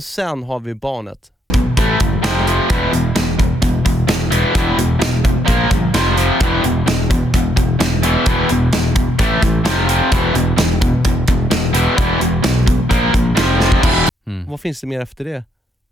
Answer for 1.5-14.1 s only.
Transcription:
Already playing: picked electric bass B1
1.54 overdriven electric guitar E2 B2, kick, closed hi-hat
1.77 picked electric bass A1, overdriven electric guitar A2 E3 A3, kick, closed hi-hat
2.00 picked electric bass F#1, overdriven electric guitar A2 E3, kick, closed hi-hat
2.22 picked electric bass F1, overdriven electric guitar F2 C3 F3, snare, closed hi-hat
2.46 overdriven electric guitar F2 C3 F3, closed hi-hat
2.69 picked electric bass E1, overdriven electric guitar E2 B2 E3, kick, closed hi-hat
2.92 picked electric bass E1, overdriven electric guitar E2 B2, closed hi-hat
3.16 picked electric bass E1, overdriven electric guitar E2 B2, snare, closed hi-hat
3.39 overdriven electric guitar E2 B2, kick, closed hi-hat
3.62 picked electric bass E1, overdriven electric guitar E2 B2, kick, closed hi-hat
3.85 picked electric bass E1, overdriven electric guitar E2 B2, kick, closed hi-hat
4.07 picked electric bass E1, overdriven electric guitar E2 B2, snare, closed hi-hat
4.30 overdriven electric guitar E2 B2 E3, closed hi-hat
4.53 picked electric bass E1, overdriven electric guitar E2 B2 E3, kick, closed hi-hat
4.77 picked electric bass E1, overdriven electric guitar E2 B2, closed hi-hat
4.99 picked electric bass E1, overdriven electric guitar E2 B2, snare, closed hi-hat
5.25 overdriven electric guitar E2 B2, kick, closed hi-hat
5.46 picked electric bass A#1, overdriven electric guitar A#2 F3 A#3, kick, closed hi-hat
5.71 picked electric bass G1, overdriven electric guitar A#2 F3, kick, closed hi-hat
5.94 picked electric bass F1, overdriven electric guitar F2 C3 F3, snare, closed hi-hat
6.16 overdriven electric guitar F2 C3 F3, closed hi-hat
6.40 picked electric bass E1, overdriven electric guitar E2 B2 E3, kick, closed hi-hat
6.64 picked electric bass E1, overdriven electric guitar E2 B2, closed hi-hat
6.86 picked electric bass E1, overdriven electric guitar E2 B2, snare, closed hi-hat
7.10 overdriven electric guitar E2 B2, kick, closed hi-hat
7.34 picked electric bass E1, overdriven electric guitar E2 B2, kick, closed hi-hat
7.56 picked electric bass E1, overdriven electric guitar E2 B2, kick, closed hi-hat
7.79 picked electric bass E1, overdriven electric guitar E2 B2, snare, closed hi-hat
8.03 overdriven electric guitar E2 B2 E3, closed hi-hat
8.26 picked electric bass E1, overdriven electric guitar E2 B2 E3, kick, closed hi-hat
8.49 picked electric bass E1, overdriven electric guitar E2 B2, closed hi-hat
8.72 picked electric bass E1, overdriven electric guitar E2 B2, snare, closed hi-hat
8.95 overdriven electric guitar E2 B2, kick, closed hi-hat
9.18 picked electric bass A1, overdriven electric guitar A2 E3 A3, kick, closed hi-hat
9.41 picked electric bass A1, overdriven electric guitar A2 E3, kick, closed hi-hat
9.64 picked electric bass F1, overdriven electric guitar F2 C3 F3, snare, closed hi-hat
9.88 overdriven electric guitar F2 C3 F3, closed hi-hat
10.11 picked electric bass E1, overdriven electric guitar E2 B2 E3, kick, closed hi-hat
10.34 picked electric bass E1, overdriven electric guitar E2 B2, closed hi-hat
10.57 picked electric bass E1, overdriven electric guitar E2 B2, snare, closed hi-hat
10.81 overdriven electric guitar E2 B2, kick, closed hi-hat
11.05 picked electric bass E1, overdriven electric guitar E2 B2, kick, closed hi-hat
11.28 picked electric bass E1, overdriven electric guitar E2 B2, kick, closed hi-hat
11.50 picked electric bass E1, overdriven electric guitar E2 B2, snare, closed hi-hat
11.73 overdriven electric guitar E2 B2 E3, closed hi-hat
11.96 picked electric bass E1, overdriven electric guitar E2 B2 E3, kick, closed hi-hat
12.20 picked electric bass E1, overdriven electric guitar E2 B2, closed hi-hat
12.43 picked electric bass B1, overdriven electric guitar E2 B2, snare, closed hi-hat
12.66 overdriven electric guitar E2 B2, kick, closed hi-hat
12.89 picked electric bass A#1, overdriven electric guitar A#2 F3 A#3, kick, closed hi-hat
13.13 picked electric bass A#1, overdriven electric guitar A#2 F3, kick, closed hi-hat
13.35 picked electric bass F1, overdriven electric guitar F2 C3 F3, snare, closed hi-hat
13.58 overdriven electric guitar F2 C3 F3, snare
13.72 kick
13.81 picked electric bass E1, overdriven electric guitar E2 B2 E3, kick, crash
14.06 picked electric bass E1

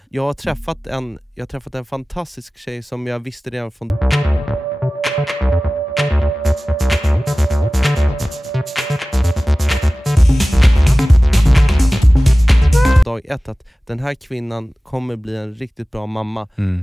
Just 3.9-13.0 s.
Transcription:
Already playing: analog synth pad D5
4.01 acid bass C2
4.12 acid bass D3, clap
4.24 acid bass D2
4.36 acid bass D1
4.48 acid bass D1
4.82 acid bass C3
5.05 clap
5.18 acid bass D3
5.28 clap
5.41 acid bass C2
5.52 acid bass F2
5.64 acid bass D2
5.98 acid bass D3, clap
6.11 acid bass D2
6.45 acid bass D2, shaker
6.57 shaker
6.68 acid bass D2
6.80 acid bass C2, shaker
6.91 acid bass D2, clap, shaker
7.04 acid bass D2, shaker
7.15 acid bass D3
7.27 acid bass D3, shaker
7.38 acid bass D2, shaker
7.50 acid bass D2, shaker
7.61 acid bass C3
7.74 acid bass C2, shaker
7.84 acid bass D3, clap, shaker
7.96 acid bass D2, shaker
8.08 acid bass D1
8.20 acid bass D1, shaker
8.31 shaker
8.43 shaker
8.54 acid bass C3
8.67 shaker
8.77 clap, shaker
8.90 acid bass D3, shaker
9.00 clap
9.13 acid bass C2, shaker
9.24 acid bass F2, shaker
9.36 acid bass D2, shaker
9.47 acid bass D2
9.59 acid bass D2, shaker
9.70 acid bass C2, clap, shaker
9.82 acid bass D2, shaker
10.06 acid bass D3, shaker
10.17 acid bass D2, sub bass D2, kick, closed hi-hat, crash, shaker
10.29 closed hi-hat, mid tom, high conga
10.40 acid bass D2, snare, closed hi-hat, open hi-hat, shaker
10.52 sub bass A1, acid bass C2, shaker
10.63 acid bass D2, kick, snare, clap, closed hi-hat, high conga, shaker
10.76 sub bass D2, acid bass D2
10.87 sub bass A1, acid bass D3, finger snap, snare, closed hi-hat, open hi-hat, mid tom, shaker
10.99 acid bass D3, finger snap, high conga, shaker
11.10 acid bass D2, kick, closed hi-hat, shaker
11.22 acid bass D2
11.33 sub bass A1, acid bass C3, snare, closed hi-hat, open hi-hat, shaker
11.45 acid bass C2, mid tom, high conga, shaker
11.56 acid bass D3, kick, snare, clap, closed hi-hat, shaker
11.68 acid bass D2, finger snap, snare
11.79 acid bass D1, closed hi-hat, open hi-hat, high conga, shaker
11.91 acid bass D1, snare, shaker
12.02 sub bass D2, kick, closed hi-hat, shaker
12.15 snare, mid tom, high conga
12.26 acid bass C3, kick, snare, closed hi-hat, open hi-hat, shaker
12.39 sub bass A1, shaker
12.49 kick, snare, clap, closed hi-hat, high conga, shaker
12.62 sub bass D2, acid bass D3
12.73 sub bass A1, flute C5, closed hi-hat, open hi-hat, mid tom, shaker
12.85 acid bass C2, finger snap, snare, high conga, shaker
12.96 acid bass F2, kick, closed hi-hat, shaker

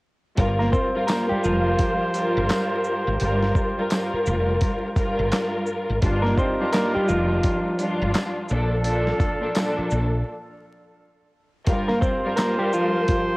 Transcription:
0.36 fretless electric bass G1, string section G2 G3 F4 A#4, horn section F4 G4 C5, kick, closed hi-hat
0.59 clean electric guitar A#3 A#4, snare
0.72 clean electric guitar C4 C5, kick, shaker
0.93 string section G2 G3 F4 A#4
1.07 string section G2 G3 F4 A#4, clean electric guitar A#3 A#4, snare, clap, closed hi-hat, tambourine
1.29 clean electric guitar G3 G4, muted fretless electric bass stroke
1.44 fretless electric bass F1, clean electric guitar F3 F4, shaker
1.79 kick, closed hi-hat
2.13 string section G2 G3 F4 A#4, closed hi-hat, shaker
2.37 fretless electric bass G1
2.49 snare, clap, closed hi-hat, tambourine
2.84 shaker
3.07 fretless electric bass G#1
3.20 fretless electric bass G1, string section G2 G3 F4 A#4, closed hi-hat
3.43 snare
3.55 kick, shaker
3.76 string section G2 G3 F4 A#4
3.90 string section G2 G3 F4 A#4, snare, clap, closed hi-hat, tambourine
4.13 muted fretless electric bass stroke
4.26 fretless electric bass F1, shaker
4.61 kick, closed hi-hat
4.96 string section G2 G3 F4 A#4, kick, closed hi-hat, shaker
5.19 fretless electric bass G1
5.32 snare, clap, closed hi-hat, tambourine
5.66 shaker
5.90 fretless electric bass G#1
6.00 fretless electric bass G1, string section G2 G3 D4 F4, horn section D#4 G4 A#4, kick, closed hi-hat
6.22 clean electric guitar A#3 A#4, snare
6.38 clean electric guitar C4 C5, kick, shaker
6.58 string section G2 G3 D4 F4
6.72 string section G2 G3 D4 F4, clean electric guitar A#3 A#4, snare, clap, closed hi-hat, tambourine
6.95 clean electric guitar G3 G4, muted fretless electric bass stroke
7.08 fretless electric bass F1, clean electric guitar F3 F4, shaker
7.43 kick, closed hi-hat
7.77 string section G2 G3 D4 F4, closed hi-hat, shaker
8.02 fretless electric bass G1
8.14 snare, clap, closed hi-hat, tambourine
8.48 fretless electric bass A#1, string section A#2 F3 D4 A4, horn section D4 F4 A4, shaker
8.84 string section A#2 F3 D4 A4, closed hi-hat
9.07 snare
9.20 kick, closed hi-hat, shaker
9.40 string section A#2 F3 D4 A4
9.54 string section A#2 F3 D4 A4, snare, clap, closed hi-hat, tambourine
9.78 muted fretless electric bass stroke
9.90 fretless electric bass A#1, shaker
11.66 string section G2 G3 F4 A#4, horn section F4 G4 C5, kick, closed hi-hat
11.88 clean electric guitar A#3 A#4, snare
12.01 clean electric guitar C4 C5, kick, shaker
12.23 string section G2 G3 F4 A#4
12.36 string section G2 G3 F4 A#4, clean electric guitar A#3 A#4, snare, clap, closed hi-hat, tambourine
12.59 clean electric guitar G3 G4
12.73 clean electric guitar F3 F4, shaker
13.08 kick, closed hi-hat

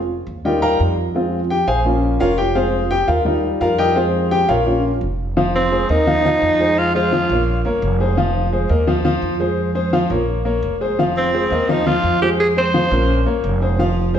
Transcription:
Already playing: upright bass F1
0.27 upright bass D#2
0.45 grand piano G3 D#4 F4 G4 A#4 D#5 G5
0.62 grand piano A#4 F5 G5 A#5
0.80 upright bass F2
1.15 grand piano G#3 C4 F4
1.50 grand piano G4 G5
1.67 upright bass A#1, grand piano G#4 C5 F5 G#5
1.85 grand piano A#3 C#4 F4
2.20 upright bass F1, grand piano F4 A#4 C#5 F5
2.38 grand piano G4 G5
2.55 grand piano G#3 C4 F4 G#4 C5 F5
2.91 grand piano G4 G5
3.08 upright bass D#2, grand piano F4 A#4 F5
3.25 grand piano G3 D#4 F4
3.61 upright bass F2, grand piano F4 A#4 F5
3.78 grand piano G4 A#4 D#5 G5
3.95 grand piano G#3 C4 F4 G#4 C5 F5
4.31 grand piano G4 G5
4.48 upright bass A#1, grand piano F4 A#4 C#5 F5
4.66 grand piano A#3 C#4 F4
5.01 upright bass F1
5.37 grand piano F3 F4 F5
5.56 tenor saxophone C4
5.72 grand piano G#3 G#4 C5
5.89 upright bass D#2, grand piano A#3 A#4 D#5, tenor saxophone D#4
6.07 grand piano F3 F4 F5
6.25 grand piano F3 F4 F5
6.42 upright bass F2
6.60 grand piano G#3 G#4 C5
6.78 tenor saxophone F4
6.95 grand piano G#3 G#4 C5, tenor saxophone F4
7.12 grand piano F3 F4 F5
7.29 upright bass A#1, grand piano A#3 A#4 C#5
7.65 upright bass G1, grand piano A#3 A#4 C#5
7.82 upright bass F1
8.00 grand piano G#3 G#4 C5
8.17 grand piano F3 F4 F5
8.53 grand piano G#3 G#4 C5
8.69 upright bass D#2, grand piano A#3 A#4 D#5
8.87 grand piano F3 F4 F5
9.05 grand piano F3 F4 F5
9.22 upright bass F2
9.40 grand piano G#3 G#4 C5
9.75 grand piano G#3 G#4 C5
9.93 grand piano F3 F4 F5
10.10 upright bass A#1, grand piano A#3 A#4 C#5
10.45 grand piano A#3 A#4 C#5
10.63 upright bass F1
10.81 grand piano G#3 G#4 C5
10.99 grand piano F3 F4 F5
11.17 tenor saxophone C4
11.34 grand piano G#3 G#4 C5
11.51 upright bass D#2, grand piano A#3 A#4 D#5
11.69 grand piano F3 F4 F5, tenor saxophone D#4
11.86 grand piano F3 F4 F5, tenor saxophone F4
12.03 upright bass F2
12.22 grand piano G#3 G#4 C5, tenor saxophone G4
12.40 tenor saxophone G#4
12.57 grand piano G#3 G#4 C5, tenor saxophone C5
12.74 grand piano F3 F4 F5
12.91 upright bass A#1, grand piano A#3 C#4 A#4
13.26 upright bass G1, grand piano A#3 A#4 C#5
13.44 upright bass F1
13.62 grand piano G#3 G#4 C5
13.79 grand piano F3 F4 F5
14.14 grand piano G#3 G#4 C5

